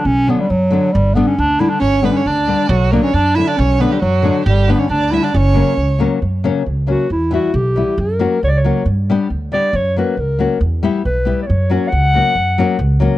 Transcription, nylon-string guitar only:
\new Staff \with { instrumentName = "Nylon-string guitar" } { \time 2/4 \tempo 4 = 136 r8 <d fis b d'>8 r8 <d fis b d'>8 | r8 <d g b d'>8 r8 <d g b d'>8 | r8 <d g b d'>8 r8 <d g b d'>8 | r8 <d fis b d'>8 r8 <d fis b d'>8 |
r8 <d fis b d'>8 r8 <d fis b d'>8 | r8 <d g b d'>8 r8 <d g b d'>8 | r8 <cis fis ais cis'>8 r8 <cis fis ais cis'>8 | r8 <cis fis ais cis'>8 r8 <cis fis ais cis'>8 |
r8 <e g b e'>8 r8 <e g b e'>8 | r8 <fis ais cis' fis'>8 r8 <fis ais cis' fis'>8 | r8 <g b d' g'>8 r8 <g b d' g'>8 | r8 <fis ais cis' fis'>8 r8 <fis ais cis' fis'>8 |
r8 <g b e' g'>8 r8 <g b e' g'>8 | r8 <fis ais cis' fis'>8 r8 <fis ais cis' fis'>8 | r8 <fis ais cis' fis'>8 r8 <fis ais cis' fis'>8 | }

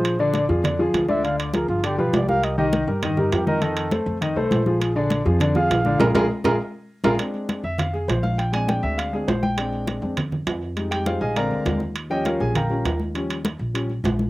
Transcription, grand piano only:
<<
  \new Staff \with { instrumentName = "Grand piano" } { \time 4/4 \key bes \mixolydian \tempo 4 = 202 <f f' aes'>8 <d d' d''>4 <f f' aes'>8 <d d' d''>8 <f f' aes'>4 <d d' d''>8 | <d d' d''>4 <f f' aes'>4 <d d' d''>8 <f f' g'>4 <g g' bes'>8~ | <g g' bes'>8 <ees ees' ees''>4 <g g' bes'>8 <ees ees' ees''>8 <g g' bes'>4 <ees ees' ees''>8 | <ees ees' ees''>4 <a a' c''>4 <ees ees' ees''>8 <a a' c''>4 <f f' aes'>8~ |
<f f' aes'>8 <d d' d''>4 <f f' aes'>8 <d d' d''>8 <f f' aes'>4 <d d' d''>8 | <f' aes' bes'>8 <f' aes' bes'>8 r8 <f' aes' bes'>8 r4. <f' aes' bes'>8 | r4. e''8 f''8 aes'8 c''8 f''8 | g''8 aes''8 g''8 e''8 f''8 aes'8 c''8 g''8~ |
g''4 r2. | r8 <g' g''>8 <f' aes' c'' f''>8 <aes' ees'' f'' aes''>8 <bes' d'' f'' bes''>4. r8 | r8 <g' des'' ees'' g''>8 <f' bes' des'' f''>8 <aes' aes''>8 <bes' f'' g'' bes''>4. r8 | r1 | }
  \new Staff \with { instrumentName = "Grand piano" } { \clef bass \time 4/4 \key bes \mixolydian r1 | r1 | r1 | r1 |
r1 | r1 | <aes c' d'>4. r2 r8 | r8 <aes c' d'>2 <aes c' d'>8 r4 |
<aes c' d'>4. <aes c' d'>8 r2 | <g aes ees'>2 <d aes c'>4. r8 | r8 <f g des'>4. r8 <f g des'>8 r4 | <f g des'>8 r4. <f g des'>8 r4. | }
>>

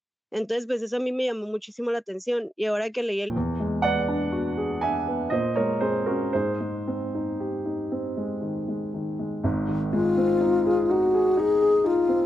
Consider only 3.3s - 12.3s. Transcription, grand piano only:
\new Staff \with { instrumentName = "Grand piano" } { \time 3/4 \key aes \mixolydian \tempo 4 = 61 << { r8 <d'' fis''>4 <e'' gis''>8 <c'' ees''>16 <bes' des''>16 <aes' c''>16 <ges' bes'>16 | <aes' c''>2 r4 | r2. | } \\ { e,16 gis16 b16 d'16 fis'16 gis'16 d'16 b16 bes,16 aes16 c'16 des'16 | aes,16 aes16 c'16 ees'16 g'16 ees'16 c'16 aes16 ees16 aes16 ees16 aes16 | <aes,, aes,>16 ees16 aes16 c'16 ees'16 aes'16 ees'16 aes'16 ees'16 aes'16 ees'16 c'16 | } >> }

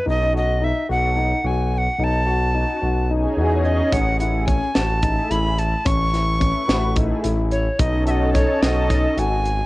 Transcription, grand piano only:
\new Staff \with { instrumentName = "Grand piano" } { \time 7/8 \key b \mixolydian \tempo 4 = 109 dis'8 fis'8 dis'8 fis'8 dis'8 fis'4 | dis'8 fis'8 dis'8 fis'8 dis'8 fis'4 | cis'8 e'8 cis'8 fis'8 dis'8 e'4 | cis'8 e'8 cis'8 fis'8 dis'8 e'4 |
dis'8 fis'8 dis'8 fis'8 dis'8 fis'4 | }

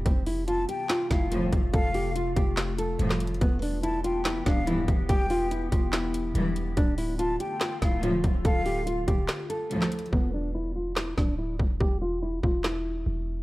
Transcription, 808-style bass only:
\new Staff \with { instrumentName = "808-style bass" } { \clef bass \time 4/4 \key d \dorian \tempo 4 = 143 f,,4. r4 f,,4 f,,8 | f,,4. f,,4. f,,4 | e,,2~ e,,8 d,,4 e,,8 | e,,4. e,,4. e,,4 |
d,,4. r4 d,,4 d,,8 | d,,4. d,,8 r2 | e,,2~ e,,8 d,,4 e,,8 | e,,4. e,,4. e,,4 | }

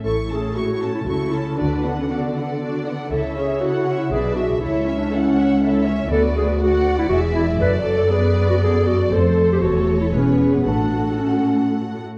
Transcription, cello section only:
\new Staff \with { instrumentName = "Cello section" } { \clef bass \time 3/4 \key a \major \tempo 4 = 119 a,2 cis4 | d2. | cis2 b,4 | cis,2. |
d,2 e,4 | fis,2. | f,4 e,4 e,4 | a,2~ a,8 r8 | }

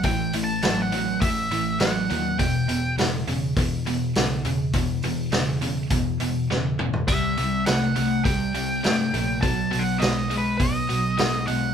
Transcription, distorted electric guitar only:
\new Staff \with { instrumentName = "Distorted electric guitar" } { \clef bass \time 4/4 \key e \minor \tempo 4 = 102 <a, e>8 <a, e>8 <a, fis>8 <a, fis>8 <a, e>8 <a, e>8 <a, fis>8 <a, fis>8 | <e, b,>8 <e, b,>8 <e, cis>8 <e, cis>8 <e, b,>8 <e, b,>8 <e, cis>8 <e, cis>8 | <e, b,>8 <e, b,>8 <e, cis>8 <e, cis>8 <e, b,>8 <e, b,>8 <e, cis>8 <e, cis>8 | <c g>8 <c g>8 <c a>8 <c a>8 <c g>8 <c g>8 <c a>8 <c a>8 |
<b, fis>8 <b, fis>8 <b, gis>8 <b, gis>8 <b, fis>8 <b, fis>8 <b, gis>8 <b, gis>8 | }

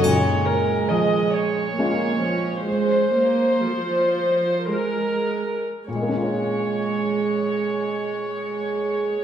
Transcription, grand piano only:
\new Staff \with { instrumentName = "Grand piano" } { \time 3/4 \key bes \minor \tempo 4 = 56 bes,4 f4 <aes des' f'>4~ | <aes des' f'>2. | <bes, aes bes des' f' des''>2. | }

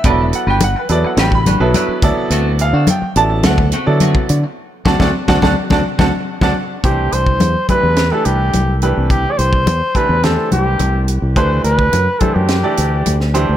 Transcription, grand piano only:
\new Staff \with { instrumentName = "Grand piano" } { \time 4/4 \key c \lydian \tempo 4 = 106 << { r16 e''16 fis''16 g''16 fis''16 b'16 d''16 fis''16 g''16 b''16 r4. | r8 f''8 g''8 a''8 fis''4. r8 | r8 <c' d' fis' d'' fis'' a''>16 <c' d' fis' d'' fis'' a''>16 r16 <c' d' fis' d'' fis'' a''>16 <c' d' fis' d'' fis'' a''>16 r16 <c' d' fis' d'' fis'' a''>16 r16 <c' d' fis' d'' fis'' a''>16 r8 <c' d' fis' d'' fis'' a''>16 r8 | r1 |
r1 | r1 | } \\ { <fis b e' a' d''>4 r8 <fis b e' a' b'>8. r8 <fis b e' a' b'>8. <fis b e' a' d''>8~ | <fis b e' a' d''>4 r8 <fis b e' a' d''>8. r8 <fis b e' a' d''>8. r8 | r1 | <e a d' g' c''>4 r8 <e a d' g' b'>8 r16 <e a d' g' b'>8. r8 <e a d' g' b'>8~ |
<e a d' g' b'>4 r8 <e a d' g' c''>16 r16 <e a d' g' c''>4. r8 | <e a d' g' b'>4 r8 <e a d' g' c''>8 r16 <e a d' g' d''>8. r8 <e a d' g' c''>8 | } >> }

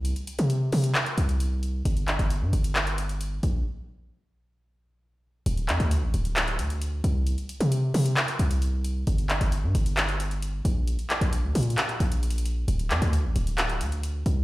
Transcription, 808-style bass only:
\new Staff \with { instrumentName = "808-style bass" } { \clef bass \time 4/4 \key g \dorian \tempo 4 = 133 c,16 r8 c8. c8 r8 c,4. | g,,8. g,,8 g,16 g,,2 bes,,8 | r1 | d,,8 f,16 d,8 a,,16 d,,4 d,4 c,8~ |
c,16 r8 c8. c8 r8 c,4. | g,,8. g,,8 g,16 g,,2 bes,,8~ | bes,,16 r8 bes,,8 d,16 bes,8 r8 bes,,4. | d,,8 f,16 d,8 a,,16 d,,4 d,4 c,8 | }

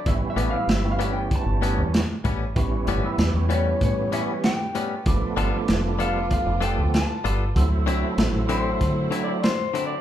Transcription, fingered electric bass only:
\new Staff \with { instrumentName = "Fingered electric bass" } { \clef bass \time 4/4 \key a \dorian \tempo 4 = 96 a,,16 r16 a,,16 r16 g,,4~ g,,16 g,,8 e,8 r16 a,,8 | a,,8 g,,16 r16 e,16 e,8. a,8 r4. | g,,16 r16 g,,16 r16 f,,4~ f,,16 f,,8 d,8 r16 g,,8 | d,8 c,16 r16 a,,16 a,,8. d8 r4. | }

